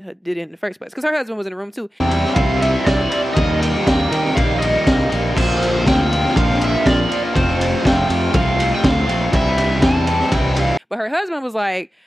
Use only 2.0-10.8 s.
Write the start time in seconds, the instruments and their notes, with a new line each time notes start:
Already playing: fingered electric bass E2, overdriven electric guitar C3 G3 C4 G5
2.10 overdriven electric guitar G3 C4 E4, ride
2.25 snare
2.34 fingered electric bass C2, overdriven electric guitar C3 G3 C4 E4 F5, kick, ride
2.60 overdriven electric guitar G3 C4 E4 E5, ride
2.85 fingered electric bass C2, overdriven electric guitar D5, kick, snare, ride
3.10 overdriven electric guitar G3 C4 E4, ride
3.33 fingered electric bass D#2, overdriven electric guitar D#3 G3 A#3 D#5, kick, ride
3.38 overdriven electric guitar D#4
3.61 overdriven electric guitar G5, ride
3.84 fingered electric bass D#2, overdriven electric guitar D#3 G3 A#3 D#4, kick, snare, ride
4.10 fingered electric bass D#3, overdriven electric guitar G3 A#3 D#4, ride
4.25 snare
4.34 fingered electric bass A#1, overdriven electric guitar D#3 G3 A#3 D#4 F5, kick, ride
4.59 overdriven electric guitar G3 A#3 D#4 D#5, ride
4.87 fingered electric bass C2, kick, snare, ride
5.10 fingered electric bass A#1, overdriven electric guitar G3 A#3 D#4, ride
5.35 fingered electric bass A#1, overdriven electric guitar A#2 D3 F3 A#3 F4 C5, kick, crash
5.62 ride
5.84 fingered electric bass D2, overdriven electric guitar D3 F3 A#3 F4 G5, kick, snare, ride
6.09 overdriven electric guitar F3 A#3 F4, ride
6.25 snare
6.34 fingered electric bass A#1, overdriven electric guitar A#2 D3 F3 A#3 F4 F5, kick, ride
6.50 snare
6.60 overdriven electric guitar F3 A#3 F4, ride
6.64 overdriven electric guitar E5
6.86 fingered electric bass A#1, overdriven electric guitar D5, kick, snare, ride
7.09 overdriven electric guitar F3 A#3 F4, ride
7.34 fingered electric bass F1, overdriven electric guitar F3 A3 C4 F4 C5, kick, ride
7.61 ride
7.84 fingered electric bass F1, overdriven electric guitar F3 A3 C4 F4 G5, kick, snare, ride
8.08 fingered electric bass F2, overdriven electric guitar A3 C4 F4, ride
8.32 fingered electric bass C2, overdriven electric guitar F3 A3 C4 F4 F5, kick, ride
8.57 overdriven electric guitar A3 C4 F4, ride
8.75 overdriven electric guitar G5
8.84 fingered electric bass D2, kick, snare, ride
8.88 overdriven electric guitar F5
9.07 fingered electric bass A#1, overdriven electric guitar A3 C4 F4, ride
9.32 fingered electric bass C2, overdriven electric guitar C3 E3 G3 C4 E4, kick, ride
9.36 overdriven electric guitar E5
9.58 ride
9.81 fingered electric bass E2, overdriven electric guitar E3 G3 C4 E4 A5, kick, snare, ride
10.06 overdriven electric guitar G3 C4 E4, ride
10.20 snare
10.31 fingered electric bass C2, overdriven electric guitar C3 E3 G3 C4 E4 G5, kick, ride
10.56 overdriven electric guitar G3 C4 E4 F5, ride